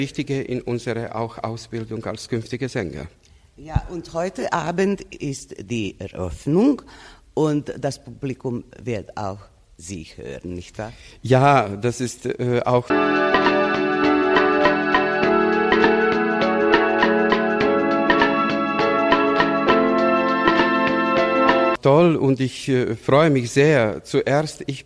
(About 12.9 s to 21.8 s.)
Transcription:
Already playing: E1 E3 G#3 D4 F#4 G#4 D5 E5 F#5 G#5 E6
13.03 shaker
13.16 closed hi-hat, shaker
13.32 B1 E3 G#3 D4 F#4, cross-stick, shaker
13.43 cross-stick, clap, closed hi-hat, shaker
13.63 shaker
13.74 D2 E3 G#3 D4 F#4, kick, closed hi-hat, shaker
13.92 shaker
14.03 E2 D4 F#4 G#4 E5, kick, closed hi-hat, shaker
14.21 G#3 D4 F#4, shaker
14.32 F#2 D4 F#4 G#4 D5, closed hi-hat, shaker
14.36 cross-stick
14.52 shaker
14.62 E3 G#3 D4 F#4, cross-stick, clap, closed hi-hat, shaker
14.82 shaker
14.92 E1, cross-stick, closed hi-hat, shaker
15.12 shaker
15.21 F#1 F#3 A3 E4 F#4 G#4 E5, kick, closed hi-hat, shaker
15.26 G#4
15.41 shaker
15.53 closed hi-hat, shaker
15.70 F#3 A3 E4 G#4, cross-stick, shaker
15.81 cross-stick, clap, closed hi-hat, shaker
16.01 shaker
16.12 E2 F#3 A3 E4 G#4, kick, closed hi-hat, shaker
16.30 shaker
16.39 F#2 A3 F#4 G#4 C#5, kick, closed hi-hat, shaker
16.59 A3 E4 G#4, shaker
16.69 A2 A3 F#4 G#4 E5, closed hi-hat, shaker
16.74 cross-stick
16.89 shaker
17.00 F#3 A3 E4, cross-stick, clap, closed hi-hat, shaker
17.04 G#4
17.19 shaker
17.30 G#1, cross-stick, closed hi-hat, shaker
17.49 shaker
17.60 A1 E3 G#3 A3 C4 C#4 E4 G#4 C#5 E5 E6, kick, closed hi-hat, shaker
17.65 C#4
17.79 shaker
17.91 closed hi-hat, shaker
18.07 C#2 A2 E3 G#3 C#4 E4, cross-stick, shaker
18.19 cross-stick, clap, closed hi-hat, shaker
18.38 shaker
18.49 G#2 E3 G#3 C#4 E4, kick, closed hi-hat, shaker
18.67 shaker
18.78 A2 C#4 G#4 A4 E5, kick, closed hi-hat, shaker
18.96 G#3 C#4 E4, shaker
19.08 A1 C#4 G#4 A4 E5, closed hi-hat, shaker
19.12 cross-stick
19.27 shaker
19.37 E3 G#3 C#4 E4, cross-stick, clap, closed hi-hat, shaker
19.56 shaker
19.67 F1 F3 A3 C4 E4 F4 A4 C5 E5 A5 E6, kick, cross-stick, closed hi-hat, shaker
19.87 shaker
19.98 F1, closed hi-hat, shaker
20.16 shaker
20.28 closed hi-hat, shaker
20.45 A1 F3 A3 C4 E4, cross-stick, shaker
20.56 cross-stick, clap, closed hi-hat, shaker
20.75 shaker
20.87 F1 F3 A3 C4 E4, kick, closed hi-hat, shaker
21.05 shaker
21.15 F2 C4 F4 A4 E5, kick, closed hi-hat, shaker
21.35 A3 C4 E4, shaker
21.45 F1 C4 F4 A4 E5, cross-stick, closed hi-hat, shaker
21.65 shaker

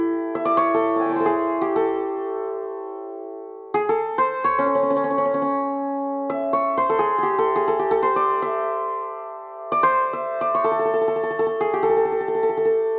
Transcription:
Already playing: E4 G4 A4
0.35 E5
0.45 D5
0.57 C#5
0.74 A4
0.96 G#5 A5
1.01 G5
1.06 D5 E5
1.12 C5 C#5
1.20 A4
1.26 G#4
1.61 G4
1.76 A4
3.74 G#4
3.89 A4
4.18 C5
4.44 C#5
4.59 C#4
4.66 C#4
4.75 C#4
4.83 C#4
4.90 C#4
4.96 C#4
5.04 C#4
5.11 C#4
5.18 C#4
5.25 C#4
5.34 C#4
5.42 C#4
6.30 E5
6.53 C#5
6.77 C5
6.90 A4
6.99 G#4
7.18 G#4
7.23 G4
7.38 A4
7.56 G#4
7.68 A4
7.79 G4
7.91 A4
8.02 C5
8.16 D5
8.42 E5
9.72 D5
9.83 C5
10.13 E5
10.41 D5
10.55 C#5
10.64 A4
10.72 A4
10.79 A4
10.85 A4
10.94 A4
11.01 A4
11.08 A4
11.16 A4
11.23 A4
11.31 A4
11.39 A4
11.47 A4
11.61 G#4
11.73 G4
11.83 A4
11.89 A4
11.97 A4
12.05 A4
12.12 A4
12.20 A4
12.28 A4
12.35 A4
12.43 A4
12.49 A4
12.57 A4
12.65 A4

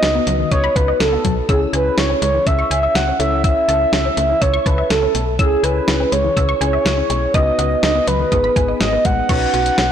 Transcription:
Already playing: B3 D#4 F#4 B4 D#5
0.03 C#2 D#4, snare, closed hi-hat
0.15 B3
0.27 C#2 F#3, closed hi-hat
0.39 D#3
0.51 C#2 C#5 D#6, kick, closed hi-hat
0.64 B5
0.76 C#2 B4 F#5, kick, closed hi-hat
0.88 D#5
1.00 C#2 A4, snare, closed hi-hat
1.12 B3
1.25 B1 F#3, kick, closed hi-hat
1.49 C#2 C#4 E4 G#4 C#5 E6, kick, closed hi-hat
1.73 C#2 B4 G#5, closed hi-hat
1.98 C#2 E4 C#5, snare, closed hi-hat
2.10 C#4
2.22 C#2 G#3 C#5, closed hi-hat
2.34 E3
2.47 C#2 E5 E6, kick, closed hi-hat
2.59 C#6
2.71 C#2 E5 G#5, closed hi-hat
2.83 E5
2.95 C#2 F#5, snare, closed hi-hat
3.08 C#4
3.20 C#2 A3 C#4 E4 A4 C#5 E5, closed hi-hat
3.44 E5 E6, kick, closed hi-hat
3.68 C#2 A5, closed hi-hat
3.93 C#2 E4, snare, closed hi-hat
4.05 C#4
4.17 C#2 A3, closed hi-hat
4.29 E3
4.41 C#2 C#5 E6, kick, closed hi-hat
4.54 C#6
4.66 C#2 B4 A5, kick, closed hi-hat
4.78 E5
4.90 C#2 A4, snare, closed hi-hat
5.03 C#4
5.15 B1 A3, closed hi-hat
5.39 C#2 C#4 E4 G#4 C#5 E6, kick, closed hi-hat
5.63 C#2 B4 G#5, closed hi-hat
5.88 C#2 E4, snare, closed hi-hat
6.00 C#4
6.12 C#2 G#3 C#5, closed hi-hat
6.24 E3
6.37 C#2 E6, kick, closed hi-hat
6.49 C#6
6.61 C#2 C#4 E4 G#4 C#5 G#5, closed hi-hat
6.73 E5
6.85 C#2, snare, closed hi-hat
6.98 C#4
7.10 B1 G#3, closed hi-hat
7.34 C#2 B3 D#4 F#4 B4 D#5 D#6, kick, closed hi-hat
7.59 C#2 F#5, closed hi-hat
7.83 C#2 D#4 D#5, snare, closed hi-hat
7.95 B3
8.07 C#2 F#3 B4, closed hi-hat
8.20 D#3
8.32 G#1 B3 D#4 G#4 B4 D#6, kick, closed hi-hat
8.44 B5
8.56 G#1 G#5, kick, closed hi-hat
8.68 D#5
8.80 G#1 D#5, snare, closed hi-hat
8.93 B3
9.05 A1 G#3 F#5, kick, closed hi-hat
9.29 B1 C#4 D#4 F#4 B4 C#5, kick, closed hi-hat, crash
9.54 B1 F#4, closed hi-hat
9.66 closed hi-hat
9.78 B1 C#4, snare, closed hi-hat

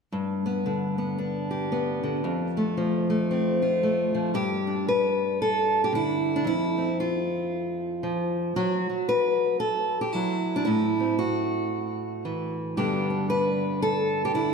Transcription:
0.12 G2
0.46 B3
0.66 D3
0.98 B3
1.18 D4
1.51 G4
1.72 B3
2.03 D3
2.24 F2
2.57 A3
2.77 F3
3.10 A3
3.31 C4
3.62 F4
3.83 A3
4.15 F3
4.34 G2 G4
4.67 D4
4.88 B4
5.42 A4
5.84 G4
5.93 D3 E4
6.36 D4
6.44 F2 E4
6.78 C4
7.00 F4
8.03 F3
8.56 F#3 F#4
8.90 F#3
9.09 B4
9.60 A4
10.01 G4
10.13 F#3 E4
10.56 D4
10.65 A2 E4
11.00 C4
11.19 F#4
12.25 E3
12.77 G2 D3 B3 D4 G4
13.10 D4
13.30 B4
13.82 A4
14.25 G4
14.34 D3 E4

